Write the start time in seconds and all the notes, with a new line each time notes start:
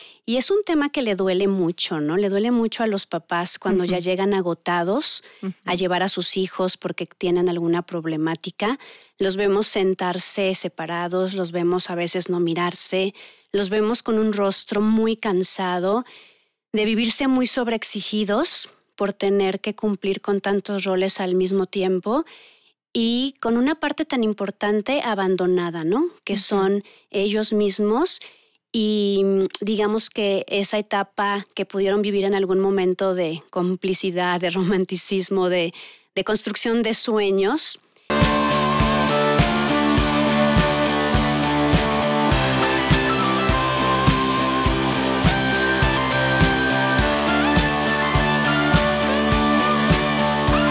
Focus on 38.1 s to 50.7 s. Already playing: D4 C5
38.19 D2 D3 A3 D4 F#4 A4, kick, snare, ride
38.48 D2 D3 A3 D4 F#4 A4, ride
38.79 D2 D3 A3 D4 F#4 A4, kick, ride
39.08 D2 D3 A3 D4 A4, ride
39.12 F#4 A4
39.38 D2 D3 A3 D4 F4 F#4 A4, kick, snare, ride
39.68 D2 D3 A3 D4 F#4 A4, ride
39.96 D2 D3 A3 D4 F#4 C5, kick, ride
40.23 D2 D4 F#4 A4
40.27 D3 A3 D4, ride
40.54 D2 D3 A3 D4 F#4 A4, kick, snare, ride
40.59 D4
40.83 D3 A3 D4 F#4 A4, ride
40.87 D4
41.12 D2 D3 D4 F#4 B4, kick, ride
41.17 A3 D4
41.42 D2 D3 A3 D4 F#4 A4, ride
41.69 D2 D3 A3 D4 F#4 A4, kick, ride
41.74 D4, snare
41.97 D3 D4 F#4 A4
42.02 A3 D4, ride
42.24 E4 G4 C5
42.29 C2 C3 G3 C4, kick, crash
42.55 E4 G4 C5
42.60 C2 C3 G3 C4 A5, ride
42.78 B5
42.86 C2 C3 E4 G4 C5
42.90 G3 C4 A5, kick, snare, ride
43.10 B4 E5
43.14 E4 G4
43.18 C2 C3 G3 C4, ride
43.24 D5
43.38 E4 G4 C5 E5
43.49 C2 C3 G3 C4, kick, ride
43.54 C5
43.75 C2 E4 G4 A4, ride
43.80 C3 G3 C4
44.05 C2 C3 G3 E4 G4 C5, kick, snare, ride
44.10 C4
44.37 C2 C3 G3 C4 E4 G4 C5, ride
44.65 C2 C3 G3 C4 E4 G4 C5, kick, ride
44.92 C2 C3 G3 C4 G4 A4, ride
44.97 E4
45.23 C2 C3 G3 C4 E4 G4, kick, snare, ride
45.27 C5 G5
45.51 C3 G3 C4 E4 G4, ride
45.55 C5
45.80 C2 C3 G3 C4 E4 G4 C5 A5, kick, ride
45.96 C6
46.09 C3 G3 C4 G5, ride
46.14 C2 E4 G4 C5
46.39 C2 C3 G3 C4 E4 G4 C5 G5, kick, snare, ride
46.67 C3 E4 G4 D5, ride
46.71 C3 G3 C4
46.94 D2 F#4 A4 D5, crash
46.99 D3 A3 D4, kick
47.26 D2 D3 A3 D4 F#4 A4 D5 F5, ride
47.46 A5
47.55 D2 D3 A3 D4 F#4 A4 D5, kick, snare, ride
47.84 D2 D3 A3 D4 F#4 A4 E5, ride
48.02 C6
48.12 D2 D3 A3 D4 F#4 A4 D5, kick, ride
48.20 A5
48.43 D2 D3 A3 D4 F#4 A4 D5, ride
48.48 F5
48.68 D3 A3 D4 F#4 A4 D5
48.74 D2 D5, kick, snare, ride
49.00 D2 D3 A3 D4 F#4 A4 D5, ride
49.09 D5
49.26 F#4 A4 D5
49.31 D2 D3 A3 D4, kick, ride
49.56 D3 A3 F#4 A4 B4, ride
49.61 D2 D4
49.89 D2 D3 A3 D4 F#4 A4 D5, kick, snare, ride
50.16 D3 A3 D4 F#4 A4 D5, ride
50.47 D2 D3 A3 D4 F#4 A4 D5, kick, ride
50.54 F5
50.67 C5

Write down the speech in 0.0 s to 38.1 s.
Y es un tema que le duele mucho, ¿no? Le duele mucho a los papás cuando ya llegan agotados a llevar a sus hijos porque tienen alguna problemática. Los vemos sentarse separados, los vemos a veces no mirarse, los vemos con un rostro muy cansado de vivirse muy sobreexigidos por tener que cumplir con tantos roles al mismo tiempo y con una parte tan importante abandonada, ¿no? Que son ellos mismos y digamos que esa etapa que pudieron vivir en algún momento de complicidad, de romanticismo, de, construcción de sueños,